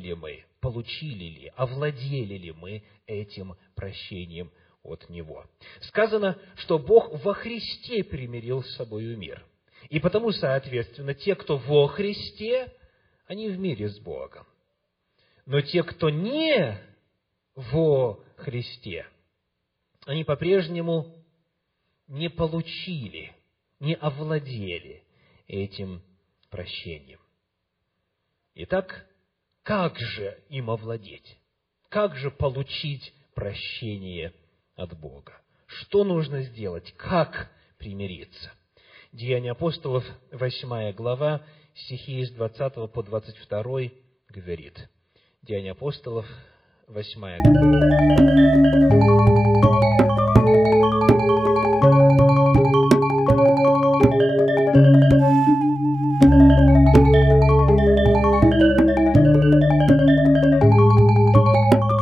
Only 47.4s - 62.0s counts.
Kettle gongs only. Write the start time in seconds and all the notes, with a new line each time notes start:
Already playing: C#2
47.44 D4
48.18 D4
48.90 A2
49.63 D4
50.36 A4
51.09 D4
51.82 C#3
52.55 D4
53.28 C#5
54.02 D4
54.75 C#3
55.49 D4
56.22 C#4
56.26 C#2
56.95 D4
58.42 D4
59.16 D4
59.88 D4
60.63 A2
61.35 D4